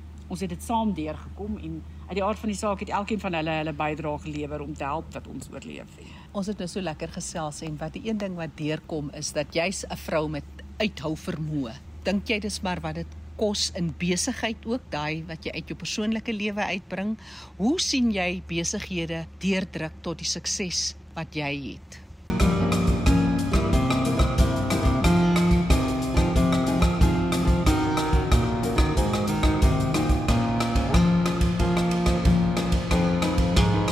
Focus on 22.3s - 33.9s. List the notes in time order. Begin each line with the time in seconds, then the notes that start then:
22.40 G2 F3 G3 A#3 C#4, kick, cross-stick, closed hi-hat
22.60 F3 A#3 C#4
22.72 cross-stick, closed hi-hat
22.87 kick, closed hi-hat
23.06 G2 F3 A#3 C#4, kick, cross-stick, closed hi-hat
23.39 closed hi-hat
23.52 G3 A#3 E4, kick, cross-stick
23.73 C3, kick, closed hi-hat
23.90 cross-stick
24.05 G3 A#3 E4, closed hi-hat
24.17 C3, kick, cross-stick
24.38 G2 C3 G3 A#3 E4, kick, closed hi-hat
24.56 closed hi-hat
24.70 G3 A#3 E4, cross-stick, closed hi-hat
24.83 C3, kick, closed hi-hat
25.04 F3 C4 D#4 G#4, kick, cross-stick, closed hi-hat
25.36 cross-stick, closed hi-hat
25.51 kick, closed hi-hat
25.69 C3 C4 D#4 G#4, kick, cross-stick, closed hi-hat
25.88 closed hi-hat
26.02 closed hi-hat
26.14 F3 C4 D#4 G#4, kick, cross-stick, closed hi-hat
26.36 C3 F3, kick, closed hi-hat
26.53 cross-stick
26.67 C4 D#4 G#4, closed hi-hat
26.80 F3, kick, cross-stick, closed hi-hat
27.01 C3 F3 C4 D#4 G#4, kick, closed hi-hat
27.32 C4 D#4 G#4, cross-stick, closed hi-hat
27.45 F3, kick, closed hi-hat
27.66 D#3 C#4 F#4 A#4, kick, cross-stick, closed hi-hat
27.97 cross-stick, closed hi-hat
28.13 C#4 F#4 A#4, kick, closed hi-hat
28.32 A#2, kick, cross-stick, closed hi-hat
28.63 C#4 F#4 A#4, closed hi-hat
28.76 D#3, kick, cross-stick
28.97 G#2 G#3 D#4 F#4 C5, kick, closed hi-hat
29.13 cross-stick
29.27 D#3, closed hi-hat
29.43 D#4 F#4 C5, kick, cross-stick
29.62 C3 D#3, kick, closed hi-hat
29.80 closed hi-hat
29.94 A#2 D#4 F#4 C5, cross-stick, closed hi-hat
30.09 kick, closed hi-hat
30.28 A#2 A#3 C#4 G#4 C5, kick, cross-stick, ride
30.60 cross-stick, ride
30.75 C#4 G#4 C5, kick, ride
30.94 F3, kick, cross-stick, ride
31.26 C#4 G#4 C5, cross-stick, ride
31.41 kick, ride
31.59 F3 A#3 C#4 G#4 C5, kick, ride
31.77 cross-stick
31.91 ride
32.06 C#4 G#4 C5, kick, cross-stick, ride
32.25 A#2 F3, kick, ride
32.57 C#4 G#4 C5, cross-stick, ride
32.72 kick, ride
32.91 F2 F3 D#4 G#4 B4, kick, cross-stick, ride
33.22 D#4 G#4 B4, cross-stick, ride
33.38 kick, ride
33.56 G#2 F3, kick, cross-stick, ride
33.74 D#4 G#4 B4
33.88 cross-stick, ride